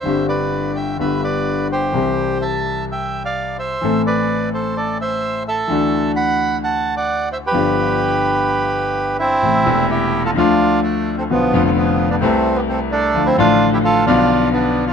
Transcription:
<<
  \new Staff \with { instrumentName = "Bandoneon" } { \time 4/4 \key g \mixolydian \tempo 4 = 129 <c'' e''>8 <b' d''>4 <e'' g''>8 <b' e''>8 <b' d''>4 <g' c''>8~ | <g' c''>4 <e'' a''>4 <e'' g''>8. <d'' f''>8. <c'' e''>8~ | <c'' e''>8 <b' d''>4 <a' c''>8 <a' d''>8 <c'' e''>4 <a' e''>8~ | <a' e''>4 <fis'' b''>4 <fis'' a''>8. <d'' fis''>8. <c'' e''>16 <g' b'>16~ |
<g' b'>2.~ <g' b'>8 <c' e'>8~ | \key a \minor <c' e'>4 <e' g'>8. <f' a'>16 <d' f'>4 <a d'>8. <a c'>16 | <f b>8. <f a>16 <f b>8. <b d'>16 <a c'>8. <g b>16 <a c'>8 <a d'>8~ | <a d'>16 <c' e'>16 <d' f'>8. <e' g'>16 <f' a'>8 <d' f'>4 <b d'>8. <d' f'>16 | }
  \new Staff \with { instrumentName = "Grand piano" } { \clef bass \time 4/4 \key g \mixolydian <g,, g, d g c' g'>2 <g,, g, d g b g'>2 | <c, c e g c' g'>1 | <a,, a, e a c' a'>1 | <d, d e a d' fis'>1 |
<g,, g, f b d' g'>1 | \key a \minor <a,, a, c e a e'>8 <e,, e, c e a e'>4. <d, d f a f'>2 | <b,, b, d f b f'>8 <f,, f, d f b f'>4. <c, c a e' b'>2 | <d, d f a f'>8 <a,, a, d f a f'>4. <b,, b, d f b f'>2 | }
>>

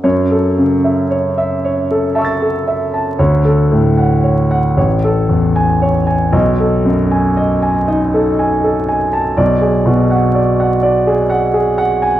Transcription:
<<
  \new Staff \with { instrumentName = "Grand piano" } { \time 6/8 \key fis \dorian \tempo 4. = 39 << { r2 <a'' cis''' e''' a'''>4 | r2. | r2. | r2. | } \\ { cis''16 a'16 cis16 e''16 cis''16 e''16 cis''16 a'16 e''16 a'16 e''16 a''16 | cis''16 a'16 a,16 fis''16 cis''16 fis''16 cis''16 a'16 e,16 gis''16 cis''16 gis''16 | dis''16 a'16 fis,16 gis''16 dis''16 gis''16 dis''16 a'16 gis''16 a'16 gis''16 a''16 | d''16 gis'16 b,16 fis''16 d''16 fis''16 d''16 gis'16 fis''16 gis'16 fis''16 gis''16 | } >> }
  \new Staff \with { instrumentName = "Grand piano" } { \clef bass \time 6/8 \key fis \dorian fis,2. | d,4. a,,4. | b,,4. dis'4. | b,,2. | }
>>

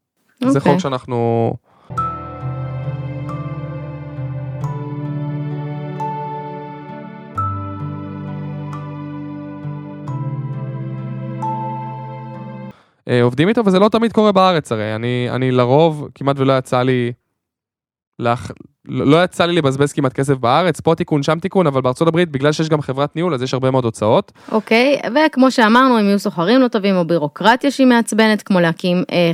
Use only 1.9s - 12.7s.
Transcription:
<<
  \new Staff \with { instrumentName = "Music box" } { \time 6/8 \key c \lydian \tempo 4. = 44 e'''4. d'''4. | b''4. a''4 r8 | e'''4. d'''4. | b''4 r8 a''4 r8 | }
  \new Staff \with { instrumentName = "String section" } { \time 6/8 \key c \lydian << { <e c''>2. | <fis a'>2. | <g b'>2. | <a c''>2. | } \\ { d'2.~ | d'2.~ | d'2. | e'2. | } >> }
  \new Staff \with { instrumentName = "Harp" } { \clef bass \time 6/8 \key c \lydian e,8 c8 d8 e4 c8 | d8 a8 fis'8 a'4 a8 | g,8 d8 b8 d'4 d8 | c8 g8 a8 e'4 g8 | }
>>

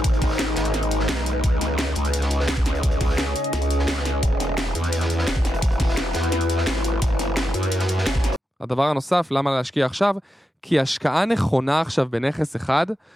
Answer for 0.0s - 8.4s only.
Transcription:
<<
  \new Staff \with { instrumentName = "Ambient pad" } { \time 4/4 \key e \lydian \tempo 4 = 172 <gis dis' ais'>1 | <cis' gis' dis''>1~ | <cis' gis' dis''>1 | <e' b' fis''>1~ |
<e' b' fis''>1 | <fis' cis'' gis''>1 | }
  \new Staff \with { instrumentName = "Wobble bass" } { \clef bass \time 4/4 \key e \lydian r1 | r1 | r2 cis,4 r4 | r1 |
r1 | r1 | }
  \new Staff \with { instrumentName = "Wobble bass" } { \clef bass \time 4/4 \key e \lydian gis,,8 gis,,4 gis,,4. b,,4 | cis,4. cis,4. cis,4~ | cis,8 cis,4 r4. cis,4 | e,,4. e,4. e,,4~ |
e,,8 e,,4 e,4. gis,,4 | fis,,4. fis,4. fis,,4 | }
  \new DrumStaff \with { instrumentName = "Drums" } \drummode { \time 4/4 <hh bd>16 hh16 <hh hho bd sn>16 sn16 <hh sn>8 <hh sn>16 hh16 <hh sn>16 hh16 hh16 sn16 <hh sn>16 sn16 hh8 | <hh bd>8 <hh sn>8 <hh sn>8 hh16 hh16 hh16 <hh sn>16 hh16 sn16 <hh sn>16 bd16 <hh sn>16 hh16 | <hh bd>16 hh16 <hh hho bd sn>16 sn16 <hh sn>8 hh16 hh16 <hh sn>16 hh16 hh16 sn16 <hh sn>16 sn16 <hh sn>8 | <hh bd>8 <hh sn>8 <hh sn>8 hh16 hh16 hh16 <hh sn>16 hh16 sn16 <hh sn>16 bd16 <hh sn>16 hh16 |
<hh bd>16 hh16 <hh hho bd sn>16 sn16 <hh sn>8 <hh sn>16 hh16 <hh sn>16 hh16 hh16 sn16 <hh sn>16 sn16 hh8 | <hh bd>8 <hh sn>8 <hh sn>8 hh16 hh16 hh16 <hh sn>16 hh16 sn16 <hh sn>16 <bd sn>16 <hh sn>16 hh16 | }
>>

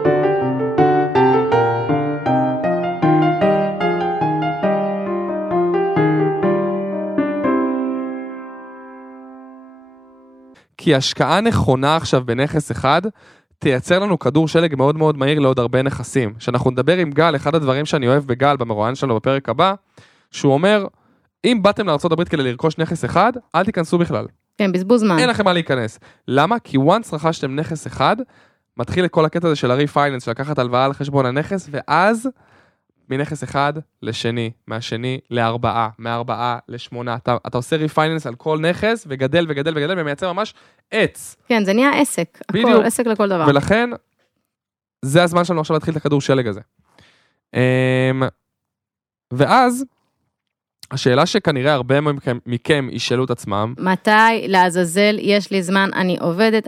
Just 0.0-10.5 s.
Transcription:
<<
  \new Staff \with { instrumentName = "Grand piano" } { \time 3/4 \key c \minor \tempo 4 = 72 << { d''4 fis''8 a''8 g''8 f''8 | g''8 ees''16 f''16 g''16 f''16 ees''8 f''16 g''16 aes''16 f''16 | ees''2 d''4 | <g' c''>2. | } \\ { fis'16 g'8 a'16 fis'8 g'16 a'16 bes'4 | ees'4 f'8 g'8 aes'4 | g'8 f'16 ees'16 f'16 g'16 aes'16 g'16 f'8 ees'16 d'16 | e'2. | } >> }
  \new Staff \with { instrumentName = "Grand piano" } { \clef bass \time 3/4 \key c \minor d8 c8 d8 c8 bes,8 d8 | c8 f8 ees8 g8 f8 ees8 | g4 f8 ees8 g4 | c'2. | }
>>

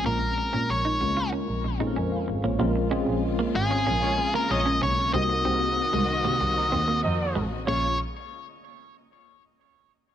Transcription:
<<
  \new Staff \with { instrumentName = "Lead electric guitar" } { \time 4/4 \key bes \minor \tempo 4 = 95 bes'4 des''4 r2 | r4. aes'4~ aes'16 bes'16 ees''8 des''8 | ees''2. r4 | des''8 r2. r8 | }
  \new Staff \with { instrumentName = "Horn section" } { \time 4/4 \key bes \minor r1 | r2 r16 <aes f' des''>16 r8 <aes f' des''>8 r8 | r2 r16 <c' bes' ees''>16 r8 <c' bes' ees''>8. r16 | <aes f' des''>8 r2. r8 | }
  \new Staff \with { instrumentName = "Tine electric piano" } { \time 4/4 \key bes \minor << { r2. <c'' aes''>16 <aes' f''>8 <f' des''>16~ | <f' des''>16 r2. r8. | r1 | r1 | } \\ { <aes c' des' f' bes'>4 r8 <aes bes des' f' bes'>8. r8 <aes c' des' f' a' bes'>8. r8 | <aes c' des' f' bes'>16 r16 <aes c' des' f' aes'>4~ <aes c' des' f' aes'>16 r2 r16 | <bes c' ees' ges' bes'>16 r16 <bes c' ees' ges' aes' bes'>4~ <bes c' ees' ges' aes' bes'>16 r2 r16 | <bes des' f' aes' des''>8 r2. r8 | } >> }
  \new Staff \with { instrumentName = "Clean electric guitar" } { \time 4/4 \key bes \minor bes16 r8 des'16 r16 ees'16 r16 f'16 des'16 r8 ees'16 des'16 r8 bes16 | bes16 r16 des'16 r8 bes16 r16 des'16 des'16 r8 bes16 r16 des'16 des'16 r16 | c'16 r16 c'16 r8 aes16 r16 bes16 r8 c'16 bes16 r8 aes16 r16 | bes8 r2. r8 | }
  \new Staff \with { instrumentName = "String section" } { \time 4/4 \key bes \minor << { r1 | <des aes f'>1 | <ees c' ges'>1 | <des aes bes des' f'>8 r2. r8 | } \\ { r1 | bes1~ | bes1 | r1 | } >> }
  \new Staff \with { instrumentName = "Double bass" } { \clef bass \time 4/4 \key bes \minor bes,,8 r16 bes,16 bes,,8 des,8 r16 bes,,16 bes,,16 bes,16 f,16 r16 aes,,16 a,,16 | bes,,8 r16 bes,,16 r8 aes,,8 bes,,8 r8 bes,,8 ces,8 | c,8 c,8 r16 c,16 r16 c16 c,8 ees,8 f,8 a,,8 | bes,,8 r2. r8 | }
>>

